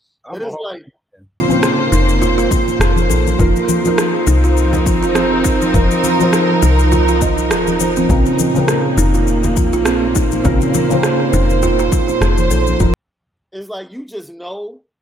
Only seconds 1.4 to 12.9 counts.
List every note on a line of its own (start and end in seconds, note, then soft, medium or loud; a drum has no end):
1.40 3.39 A#2 medium
1.40 1.48 C#3 medium
1.40 4.81 A#3 medium
1.40 1.50 C4 medium
1.40 3.40 A#4 medium
1.40 4.93 C5 medium
1.48 3.35 C#3 medium
1.48 3.36 C4 medium
1.48 high conga medium
1.48 shaker soft
1.52 3.37 C5 medium
1.63 cross-stick loud
1.63 muted conga soft
1.63 shaker soft
1.79 cross-stick soft
1.92 2.48 F1 medium
1.92 2.08 D#4 medium
1.92 shaker medium
2.09 shaker soft
2.22 2.36 F4 medium
2.22 low conga medium
2.22 shaker soft
2.38 2.50 F4 loud
2.38 shaker soft
2.51 2.61 F4 medium
2.51 kick loud
2.51 muted conga medium
2.51 low conga medium
2.51 shaker medium
2.68 muted conga soft
2.68 shaker soft
2.80 3.11 F1 medium
2.80 cross-stick loud
2.80 shaker soft
2.96 high conga medium
2.96 shaker soft
3.09 3.35 A#1 medium
3.09 3.38 A4 medium
3.09 high conga medium
3.09 shaker medium
3.27 high conga medium
3.27 shaker soft
3.38 3.53 F1 loud
3.38 3.81 F3 medium
3.38 8.10 F3 medium
3.38 3.81 D#4 medium
3.38 3.97 F4 medium
3.38 3.82 A#4 medium
3.38 kick loud
3.38 shaker soft
3.53 8.09 C4 medium
3.53 muted conga soft
3.53 shaker soft
3.69 high conga medium
3.69 shaker medium
3.78 9.99 D#4 medium
3.84 5.71 F3 medium
3.84 5.72 D#4 medium
3.84 5.73 A#4 medium
3.84 high conga medium
3.84 shaker soft
3.98 cross-stick loud
3.98 shaker soft
4.27 4.88 C2 medium
4.27 4.43 D#4 medium
4.27 shaker medium
4.43 4.56 F4 medium
4.43 9.20 A#4 medium
4.43 shaker soft
4.57 shaker soft
4.73 low conga loud
4.73 shaker soft
4.86 5.04 A#1 medium
4.86 4.96 F4 medium
4.86 kick loud
4.86 high conga medium
4.86 shaker medium
5.03 5.71 F1 medium
5.03 5.14 F4 loud
5.03 shaker soft
5.15 5.44 C4 medium
5.15 cross-stick medium
5.15 shaker soft
5.44 5.60 D#4 medium
5.44 kick loud
5.44 shaker medium
5.62 muted conga medium
5.62 shaker soft
5.73 5.88 F1 medium
5.73 6.16 F3 medium
5.73 6.16 D#4 medium
5.73 6.03 F4 medium
5.73 6.17 A#4 medium
5.73 kick loud
5.73 shaker soft
5.91 muted conga soft
5.91 shaker soft
6.04 6.13 F4 medium
6.04 high conga medium
6.04 shaker medium
6.19 8.06 F3 medium
6.19 8.07 D#4 medium
6.19 8.08 C5 medium
6.19 high conga medium
6.19 shaker soft
6.32 cross-stick medium
6.32 muted conga soft
6.32 shaker soft
6.49 cross-stick soft
6.62 7.52 C2 medium
6.62 6.78 D#4 medium
6.62 shaker medium
6.79 shaker soft
6.92 7.07 F4 loud
6.92 low conga medium
6.92 shaker soft
7.08 7.20 F4 medium
7.08 shaker soft
7.22 7.37 D#5 medium
7.22 kick loud
7.22 muted conga medium
7.22 low conga medium
7.22 shaker medium
7.38 muted conga soft
7.38 shaker soft
7.51 7.81 D#1 medium
7.51 cross-stick loud
7.51 shaker soft
7.67 high conga medium
7.67 shaker soft
7.80 8.05 F1 medium
7.80 7.90 C5 medium
7.80 high conga medium
7.80 shaker medium
7.96 8.09 C4 medium
7.96 high conga medium
7.96 shaker soft
8.09 8.24 A#1 loud
8.09 12.81 A#2 medium
8.09 8.51 C#3 medium
8.09 8.52 C4 medium
8.09 8.67 F4 medium
8.09 8.52 A#4 medium
8.09 kick loud
8.09 shaker soft
8.26 muted conga soft
8.26 shaker soft
8.37 12.94 A#3 medium
8.37 high conga medium
8.37 shaker medium
8.54 10.41 C#3 medium
8.54 10.42 C4 medium
8.54 high conga medium
8.54 shaker soft
8.58 10.43 A#4 medium
8.68 cross-stick medium
8.68 shaker soft
8.98 9.58 F1 medium
8.98 9.14 D#4 medium
8.98 shaker medium
9.14 9.27 F4 medium
9.14 shaker soft
9.27 shaker soft
9.44 low conga medium
9.44 shaker soft
9.57 9.74 D#2 medium
9.57 9.66 F4 medium
9.57 kick medium
9.57 high conga medium
9.57 shaker medium
9.73 10.42 A#1 medium
9.73 9.85 F4 medium
9.73 12.94 C5 medium
9.73 shaker soft
9.85 10.14 C4 medium
9.85 cross-stick medium
9.85 shaker soft
10.15 10.31 D#4 medium
10.15 kick loud
10.15 shaker medium
10.31 muted conga medium
10.31 shaker soft
10.44 10.59 A#1 medium
10.44 10.86 C#3 medium
10.44 10.87 C4 medium
10.44 10.73 F4 medium
10.44 10.87 A#4 medium
10.44 kick loud
10.44 shaker soft
10.61 muted conga soft
10.61 shaker soft
10.74 10.84 F4 medium
10.74 high conga medium
10.74 shaker medium
10.89 12.77 C#3 medium
10.89 12.78 C4 medium
10.89 12.78 C5 medium
10.89 high conga medium
10.89 shaker soft
11.03 cross-stick medium
11.03 muted conga soft
11.03 shaker soft
11.20 cross-stick soft
11.33 11.89 F1 medium
11.33 11.49 D#4 medium
11.33 shaker medium
11.50 shaker soft
11.62 11.78 F4 loud
11.62 low conga medium
11.62 shaker soft
11.79 11.91 F4 medium
11.79 shaker soft
11.92 12.02 F4 medium
11.92 kick loud
11.92 muted conga medium
11.92 low conga medium
11.92 shaker medium
12.09 muted conga soft
12.09 shaker soft
12.21 12.52 F1 medium
12.21 cross-stick medium
12.21 shaker soft
12.38 high conga medium
12.38 shaker soft
12.51 12.76 A#1 medium
12.51 12.79 A4 medium
12.51 high conga medium
12.51 shaker medium
12.67 high conga medium
12.67 shaker soft
12.80 12.94 F1 loud
12.80 12.94 F3 medium
12.80 12.94 D#4 medium
12.80 12.94 F4 medium
12.80 12.94 A#4 medium
12.80 kick loud
12.80 shaker soft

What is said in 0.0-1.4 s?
I'm And it's like